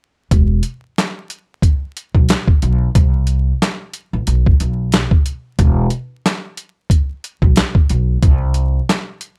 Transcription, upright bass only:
0.32 0.59 E1 loud
2.15 2.27 B1 medium
2.63 2.90 B1 medium
2.95 3.51 C2 loud
4.13 4.25 A1 medium
4.27 4.55 B1 loud
4.60 5.04 B1 medium
5.59 5.87 E1 loud
7.42 7.54 B1 medium
7.90 8.18 B1 medium
8.23 8.78 C2 loud

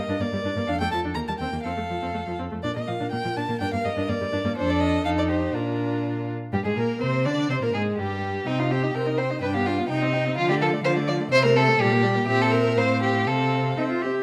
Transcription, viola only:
0.09 0.14 D4 medium
0.21 0.26 A#3 soft
0.33 0.38 G3 soft
0.45 0.50 D4 soft
0.57 0.61 A#3 soft
0.68 0.73 D4 medium
0.81 0.85 A3 soft
0.93 0.97 F3 soft
1.05 1.09 D4 soft
1.16 1.21 A#3 soft
1.29 1.33 G3 soft
1.41 1.46 C4 soft
1.53 1.58 A#3 soft
1.65 1.70 C4 soft
1.77 1.82 A3 soft
1.90 1.95 F3 soft
2.02 2.07 C4 soft
2.14 2.19 A3 soft
2.27 2.32 F3 soft
2.39 2.44 C4 soft
2.52 2.56 A3 soft
2.64 2.69 D4 soft
2.76 2.81 A#3 soft
2.87 2.92 F3 soft
3.00 3.05 D4 soft
3.12 3.17 A#3 soft
3.24 3.29 F3 soft
3.37 3.41 D4 soft
3.49 3.53 A#3 soft
3.61 3.65 D4 soft
3.73 3.78 A#3 soft
3.85 3.90 G3 soft
3.97 4.01 D4 soft
4.09 4.14 A#3 soft
4.21 4.26 G3 soft
4.32 4.37 D4 medium
4.45 4.49 A#3 medium
4.57 5.01 D4 medium
5.05 5.55 D#4 medium
5.54 6.32 D4 soft
6.53 6.58 G3 medium
6.65 6.76 G#3 soft
6.77 7.00 A#3 medium
7.01 7.27 C4 medium
7.26 7.50 D4 soft
7.50 7.55 C4 medium
7.63 7.67 A#3 soft
7.75 8.00 G#3 medium
7.99 8.46 G3 medium
8.47 8.61 C4 soft
8.59 8.73 D#4 soft
8.71 8.85 C4 soft
8.83 8.94 D#4 soft
8.95 9.08 C4 soft
9.07 9.20 D#4 soft
9.18 9.32 C4 soft
9.31 9.42 D#4 soft
9.43 9.57 D4 soft
9.55 9.69 B3 soft
9.67 9.81 D4 soft
9.79 9.90 B3 soft
9.90 10.04 D#4 soft
10.02 10.16 C4 soft
10.14 10.28 D#4 soft
10.27 10.38 C4 soft
10.39 10.52 F3 medium
10.50 10.63 A3 soft
10.62 10.75 F3 medium
10.73 10.84 A3 soft
10.84 10.98 F3 soft
10.97 11.10 A3 soft
11.08 11.22 F3 medium
11.20 11.32 A3 soft
11.33 11.46 C4 medium
11.44 11.57 A3 medium
11.56 11.69 C4 medium
11.68 11.79 A3 soft
11.80 11.93 G3 medium
11.92 12.05 A#3 medium
12.04 12.17 G3 medium
12.16 12.27 A#3 medium
12.28 12.73 C4 medium
12.77 13.26 C4 medium
13.27 13.76 C4 medium
13.77 14.06 C4 soft

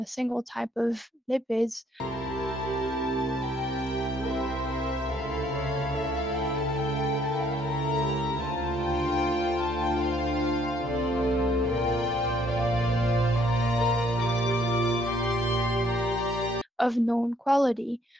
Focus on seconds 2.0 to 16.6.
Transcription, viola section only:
2.00 3.41 G4 medium
3.42 4.27 G4 medium
4.28 5.12 C5 medium
5.13 5.53 A4 medium
5.54 5.95 C#5 medium
5.94 6.76 A4 medium
6.77 7.18 A4 medium
7.19 7.61 A#4 medium
7.59 8.01 A4 medium
8.01 8.41 G4 medium
8.41 10.80 F4 medium
10.84 11.66 A4 medium
11.66 12.08 A#4 medium
12.08 12.49 C5 medium
12.49 12.93 D5 medium
12.93 13.37 C5 medium
13.38 13.81 D5 medium
13.80 14.21 A#4 medium
14.22 14.63 G4 medium
14.63 15.05 F4 medium
15.05 16.62 G4 medium

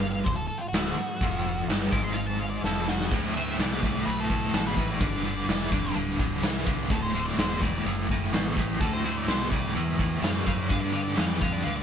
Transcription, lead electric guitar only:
0.00 0.11 F5 medium
0.12 0.24 F5 loud
0.24 0.36 C5 loud
0.36 0.46 A4 medium
0.48 0.60 A4 medium
0.58 0.68 F4 medium
0.68 1.63 F#4 loud
1.91 2.03 D6 medium
2.04 2.15 C6 medium
2.13 2.26 F5 loud
2.26 2.38 A5 medium
2.39 2.49 F5 medium
2.50 2.62 D5 medium
2.64 2.87 A4 medium
2.89 3.11 F#4 loud
3.34 3.57 E5 medium
3.60 4.05 D5 medium
4.06 4.20 B4 medium
4.20 4.65 A4 medium
4.67 4.89 B4 medium
4.91 5.01 D5 medium
5.04 5.94 D5 loud
6.92 7.02 A4 loud
7.02 7.25 C5 medium
7.26 7.38 D5 medium
7.38 7.61 C5 medium
7.61 7.84 D5 medium
8.81 8.93 A4 medium
8.93 9.16 C5 medium
9.17 9.28 D5 medium
9.28 9.50 C5 medium
9.50 9.74 D5 medium
10.23 10.34 F5 medium
10.34 10.45 D5 medium
10.45 10.57 F5 medium
10.58 10.72 D5 medium
10.72 10.81 F5 medium
10.81 10.93 D5 medium
10.94 11.03 F5 medium
11.03 11.16 D5 medium
11.18 11.27 F5 medium
11.28 11.42 D5 medium
11.42 11.53 F5 medium
11.53 11.64 D5 medium
11.64 11.76 F5 medium
11.76 11.82 D5 medium

